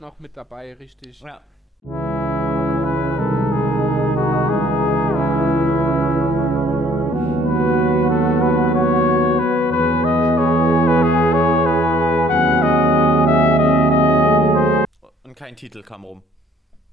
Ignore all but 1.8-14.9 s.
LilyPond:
<<
  \new Staff \with { instrumentName = "Cornet" } { \time 4/4 \key cis \minor \tempo 4 = 92 e'4. b'8 a'8 gis'4 fis'8 | gis'4 e'2~ e'8 r8 | r8 b'4 a'8 b'8 cis''4 b'8 | b'8 dis''8 cis''8. b'16 gis'8 cis''8 b'4 |
fis''8 dis''4 e''8 dis''8 dis''4 bis'8 | }
  \new Staff \with { instrumentName = "Flugelhorn" } { \time 4/4 \key cis \minor cis'2 dis'2~ | dis'4 cis'2. | fis'2.~ fis'8 r8 | gis'1 |
gis'2 gis'2 | }
  \new Staff \with { instrumentName = "French horn" } { \time 4/4 \key cis \minor gis1~ | gis1 | b1~ | b1 |
bis2 bis4 a4 | }
  \new Staff \with { instrumentName = "Trombone" } { \clef bass \time 4/4 \key cis \minor e2 dis2 | e1 | fis1~ | fis8 r8 e2. |
fis2 fis2 | }
  \new Staff \with { instrumentName = "Tuba" } { \clef bass \time 4/4 \key cis \minor cis,2 bis,,2 | cis,1 | dis,2.~ dis,8 r8 | e,1 |
dis,1 | }
>>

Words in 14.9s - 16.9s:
Und kein Titel kam rum.